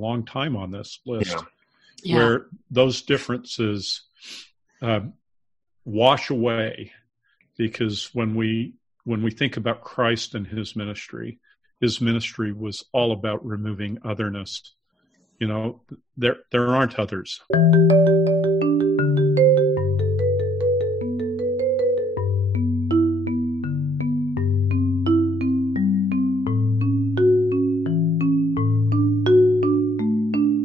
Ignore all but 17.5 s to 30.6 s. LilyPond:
\new Staff \with { instrumentName = "Marimba" } { \time 3/4 \key g \major \tempo 4 = 85 << { r8 d''8 r4. c''8 | r2 r16 c''16 r8 | r4 e'8. r4 r16 | r4 e'8. r4 r16 |
r4 fis'8. r4 r16 | r4 fis'8. r4 r16 | } \\ { e16 g'8 g'16 d''16 g'16 d'16 g'16 d16 g'8 g'16 | g,16 a'16 b'16 a'16 b'16 a'16 b16 a'16 b'8 b'16 a'16 | g,8 b8. r16 b8 d8 b8 | g,8 c'8. r16 c'8 g8 c'8 |
a,8 cis'8. r16 cis'8 e8 cis'8 | a,8 d'8. r16 d'8 a8 d'8 | } >> }